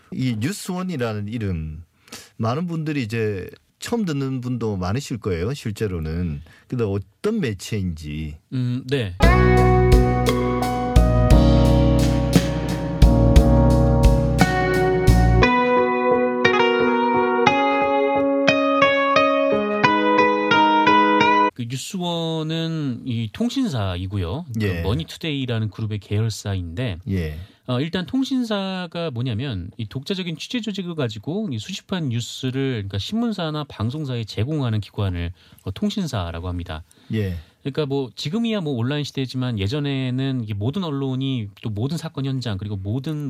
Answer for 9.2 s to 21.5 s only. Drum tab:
CC |------|x-----|------|------|
HH |xxxxxx|-xxxxx|xxxxxx|------|
SD |--rr--|--oo--|---o--|------|
BD |o-o--o|o----o|o-o---|------|

CC |------|------|
HH |------|------|
SD |------|------|
BD |------|------|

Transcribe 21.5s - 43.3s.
그 뉴스원은 이 통신사이고요. 그 예. 머니투데이라는 그룹의 계열사인데 예. 어, 일단 통신사가 뭐냐면 이 독자적인 취재 조직을 가지고 이 수집한 뉴스를 그러니까 신문사나 방송사에 제공하는 기관을 어, 통신사라고 합니다. 예. 그러니까 뭐 지금이야 뭐 온라인 시대지만 예전에는 모든 언론이 또 모든 사건 현장 그리고 모든